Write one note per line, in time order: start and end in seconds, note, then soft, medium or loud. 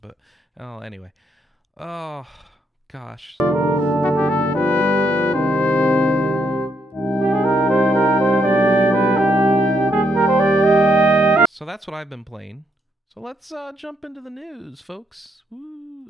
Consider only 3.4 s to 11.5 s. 3.40 3.79 F1 medium
3.40 4.56 D3 medium
3.40 4.50 D4 soft
3.40 3.54 F4 soft
3.40 3.52 D5 medium
3.53 3.80 A#4 soft
3.78 4.53 F#1 soft
3.78 4.56 A4 soft
4.03 4.09 F#4 medium
4.16 4.30 G4 medium
4.29 4.54 A4 medium
4.54 5.36 G1 soft
4.54 4.82 F3 soft
4.54 5.36 D4 soft
4.54 5.33 G4 soft
4.54 5.33 B4 medium
4.81 5.07 G3 soft
5.07 5.36 F3 soft
5.34 6.68 C2 soft
5.34 6.69 D#3 soft
5.34 6.68 C4 soft
5.34 6.66 G4 soft
5.34 6.66 C5 medium
6.94 8.39 C2 soft
6.94 9.87 G3 soft
6.94 8.39 D#4 soft
6.94 9.87 G5 soft
7.20 7.34 G4 medium
7.33 7.46 G#4 medium
7.44 7.69 A#4 medium
7.69 7.94 C5 medium
7.94 8.18 A#4 medium
8.19 8.42 C5 medium
8.43 9.15 B1 medium
8.43 9.18 D4 soft
8.43 8.91 D5 medium
8.92 9.18 B4 medium
9.17 9.93 C2 soft
9.17 9.90 D#4 soft
9.17 9.90 G4 medium
9.91 11.36 D#2 medium
9.91 11.34 G3 soft
9.91 11.34 G4 medium
9.91 10.02 G#4 medium
9.91 11.34 G5 medium
10.16 10.27 A#4 medium
10.28 10.41 C5 medium
10.39 10.65 D5 medium
10.64 11.38 D#5 medium
11.37 11.45 D2 medium
11.37 11.45 D3 medium
11.37 11.45 F4 medium
11.37 11.45 F5 medium
11.37 11.45 A#5 medium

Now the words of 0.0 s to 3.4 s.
But oh, anyway. Oh gosh.